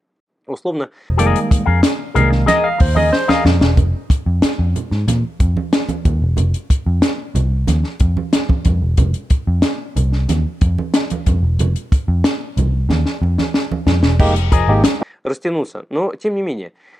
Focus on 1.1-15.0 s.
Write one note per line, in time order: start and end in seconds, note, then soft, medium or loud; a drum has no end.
1.17 1.33 F1 loud
1.17 1.62 D#3 medium
1.17 1.62 G3 medium
1.17 1.62 G#3 medium
1.17 1.62 A#3 medium
1.17 1.38 G#4 medium
1.17 1.39 A#4 loud
1.17 1.39 D#5 medium
1.17 closed hi-hat medium
1.17 muted conga soft
1.36 closed hi-hat medium
1.51 muted clean electric guitar stroke soft
1.51 muted picked electric bass stroke soft
1.51 kick loud
1.51 closed hi-hat loud
1.51 muted conga soft
1.66 1.82 F2 medium
1.66 1.81 G#4 medium
1.66 1.81 A#4 medium
1.66 1.82 F5 medium
1.82 muted clean electric guitar stroke soft
1.82 snare loud
1.82 closed hi-hat loud
2.14 2.45 C2 medium
2.14 2.45 D#3 medium
2.14 2.45 G3 medium
2.14 2.45 G#3 soft
2.14 2.45 A#3 medium
2.14 2.31 G#4 medium
2.14 2.30 A#4 medium
2.14 2.30 F5 medium
2.14 closed hi-hat medium
2.14 low conga medium
2.30 muted clean electric guitar stroke medium
2.30 snare soft
2.46 2.67 G#4 medium
2.46 2.68 A#4 medium
2.46 2.68 D#5 loud
2.46 2.65 D#5 loud
2.46 snare soft
2.46 closed hi-hat medium
2.46 muted conga soft
2.46 high conga medium
2.64 2.81 F5 loud
2.78 3.10 D#2 loud
2.78 2.96 C5 medium
2.78 muted clean electric guitar stroke soft
2.78 kick loud
2.78 open hi-hat medium
2.78 muted conga soft
2.95 3.10 G#4 medium
2.95 3.10 A#4 medium
2.95 3.11 D#5 medium
2.95 3.13 D#5 loud
2.95 high conga medium
3.11 3.29 C5 loud
3.11 muted clean electric guitar stroke soft
3.11 snare medium
3.28 3.44 G#4 medium
3.28 3.44 A#4 medium
3.28 3.44 D#5 medium
3.28 3.44 F5 loud
3.28 snare medium
3.28 high conga medium
3.45 3.60 F2 medium
3.45 snare medium
3.45 low conga medium
3.60 3.76 E1 medium
3.60 muted clean electric guitar stroke soft
3.60 snare medium
3.77 3.92 F1 loud
3.77 kick medium
3.77 closed hi-hat medium
3.77 muted conga soft
3.77 low conga medium
4.10 muted picked electric bass stroke soft
4.10 kick medium
4.10 closed hi-hat medium
4.10 muted conga soft
4.26 4.41 F2 medium
4.42 muted picked electric bass stroke soft
4.42 snare loud
4.42 closed hi-hat medium
4.42 muted conga soft
4.59 4.74 F2 medium
4.76 closed hi-hat medium
4.76 low conga medium
4.91 5.06 G#2 medium
4.91 snare soft
5.08 5.22 A#2 medium
5.08 snare soft
5.08 closed hi-hat medium
5.08 high conga medium
5.40 5.55 F2 medium
5.40 kick medium
5.40 closed hi-hat medium
5.57 high conga medium
5.73 snare loud
5.73 closed hi-hat medium
5.73 muted conga soft
5.89 closed hi-hat soft
5.89 high conga medium
6.05 6.20 D#2 medium
6.05 kick medium
6.05 closed hi-hat medium
6.05 muted conga soft
6.05 low conga medium
6.22 6.36 E1 medium
6.37 6.53 F1 loud
6.37 closed hi-hat medium
6.37 muted conga soft
6.37 low conga medium
6.54 closed hi-hat medium
6.70 muted picked electric bass stroke soft
6.70 kick medium
6.70 closed hi-hat medium
6.86 7.01 F2 medium
7.02 snare loud
7.02 closed hi-hat medium
7.02 muted conga soft
7.35 7.64 C2 medium
7.35 closed hi-hat medium
7.35 muted conga soft
7.35 low conga medium
7.67 7.82 D#2 medium
7.67 snare soft
7.67 closed hi-hat medium
7.67 muted conga soft
7.67 high conga medium
7.84 snare soft
8.00 8.15 F2 medium
8.00 kick loud
8.00 closed hi-hat medium
8.17 high conga medium
8.33 snare loud
8.33 closed hi-hat medium
8.33 muted conga soft
8.49 kick medium
8.49 high conga medium
8.65 8.80 F2 medium
8.65 kick medium
8.65 closed hi-hat medium
8.65 muted conga soft
8.65 low conga medium
8.82 8.97 E1 medium
8.97 9.13 F1 loud
8.97 kick medium
8.97 closed hi-hat medium
8.97 muted conga soft
8.97 low conga medium
9.14 closed hi-hat soft
9.30 muted picked electric bass stroke soft
9.30 kick medium
9.30 closed hi-hat medium
9.47 9.62 F2 medium
9.62 snare loud
9.62 closed hi-hat medium
9.96 10.25 C2 medium
9.96 closed hi-hat medium
9.96 muted conga soft
9.96 low conga medium
10.12 snare soft
10.28 10.44 D#2 medium
10.28 snare soft
10.28 closed hi-hat medium
10.28 muted conga soft
10.28 high conga medium
10.61 10.76 F2 medium
10.61 kick medium
10.61 closed hi-hat medium
10.61 muted conga soft
10.78 high conga medium
10.94 snare medium
10.94 closed hi-hat medium
11.10 closed hi-hat medium
11.10 high conga medium
11.26 11.41 F2 medium
11.26 kick medium
11.26 closed hi-hat medium
11.26 muted conga soft
11.26 low conga medium
11.43 11.57 E1 medium
11.59 11.74 F1 loud
11.59 closed hi-hat medium
11.59 muted conga soft
11.59 low conga medium
11.76 closed hi-hat soft
11.92 muted picked electric bass stroke soft
11.92 kick medium
11.92 closed hi-hat medium
11.92 muted conga soft
12.08 12.23 F2 medium
12.24 snare loud
12.24 closed hi-hat medium
12.57 12.86 C2 medium
12.57 closed hi-hat medium
12.57 muted conga soft
12.57 high conga soft
12.57 low conga medium
12.89 13.04 D#2 medium
12.89 snare medium
12.89 high conga medium
13.06 snare soft
13.22 13.36 F2 medium
13.22 muted conga soft
13.38 snare medium
13.38 high conga medium
13.54 snare medium
13.54 muted conga soft
13.72 high conga medium
13.87 14.01 F2 medium
13.87 snare medium
13.87 muted conga soft
13.87 low conga medium
14.03 14.18 E1 medium
14.03 snare medium
14.20 14.63 F1 loud
14.20 14.33 G#3 loud
14.20 14.33 A#3 medium
14.20 14.33 D#4 medium
14.20 14.33 G4 loud
14.20 kick loud
14.20 crash loud
14.20 muted conga soft
14.36 closed hi-hat medium
14.52 14.65 F3 medium
14.52 14.72 G#4 medium
14.52 14.72 A#4 medium
14.52 14.72 D#5 medium
14.52 kick loud
14.52 closed hi-hat medium
14.52 muted conga soft
14.68 14.83 G#1 loud
14.68 14.82 G#3 medium
14.68 14.82 A#3 medium
14.68 14.82 D#4 medium
14.68 14.82 G4 medium
14.84 muted clean electric guitar stroke soft
14.84 snare loud
14.84 closed hi-hat loud
14.84 muted conga soft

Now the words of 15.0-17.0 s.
растянуться. Но, тем не менее,